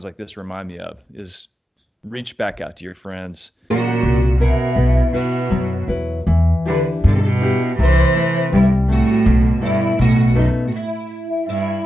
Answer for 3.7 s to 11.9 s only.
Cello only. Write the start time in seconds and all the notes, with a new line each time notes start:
Already playing: A#2
4.40 B2
5.12 B2
6.68 D3
7.06 D3
7.16 C3
7.23 B2
7.78 E3
8.54 G2
8.89 A2
9.61 G2
9.97 A2
10.35 F#2
10.65 A2
11.47 G2